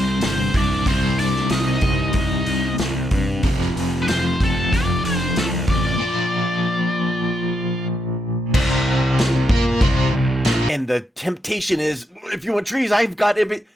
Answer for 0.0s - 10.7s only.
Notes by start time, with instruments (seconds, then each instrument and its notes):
Already playing: picked electric bass C2, overdriven electric guitar C3 G3 C4, lead electric guitar C4 C5
0.21 picked electric bass G1, lead electric guitar C4, snare, open hi-hat
0.25 lead electric guitar C5
0.54 picked electric bass C2, lead electric guitar D4 D5, kick, open hi-hat
0.86 picked electric bass C2, overdriven electric guitar C3 G3 C4, lead electric guitar C4 C5, kick, open hi-hat
1.18 lead electric guitar D4 D5, open hi-hat
1.36 snare
1.50 picked electric bass C2, lead electric guitar D#4 D#5, snare, open hi-hat
1.81 picked electric bass C2, kick, open hi-hat
2.13 picked electric bass C2, kick, open hi-hat
2.46 picked electric bass C2, open hi-hat
2.78 picked electric bass C2, snare, open hi-hat
3.11 picked electric bass G2, kick, open hi-hat
3.43 picked electric bass F1, overdriven electric guitar F2 C3 F3, kick, open hi-hat
3.61 snare
3.76 picked electric bass F1, open hi-hat
4.02 lead electric guitar D4 B4
4.07 picked electric bass F1, lead electric guitar F4 C5, snare, open hi-hat
4.40 picked electric bass F1, lead electric guitar C4 A4, kick, open hi-hat
4.71 picked electric bass F1, lead electric guitar F4 D5, kick, open hi-hat
5.04 picked electric bass F1, lead electric guitar D4 C5, open hi-hat
5.36 picked electric bass C2, lead electric guitar C4 A4, snare, open hi-hat
5.67 picked electric bass A1, lead electric guitar F4 D5, kick, open hi-hat
5.98 overdriven electric guitar A#2 F3 A#3
8.54 picked electric bass C2, overdriven electric guitar C3 C4, kick, crash
9.19 snare, crash
9.49 picked electric bass A#2, overdriven electric guitar A#3 A#4, kick
9.81 picked electric bass C2, overdriven electric guitar C3 C4, kick, crash
10.13 picked electric bass C2, overdriven electric guitar C3
10.45 picked electric bass A#1, overdriven electric guitar A#2 A#3, snare, crash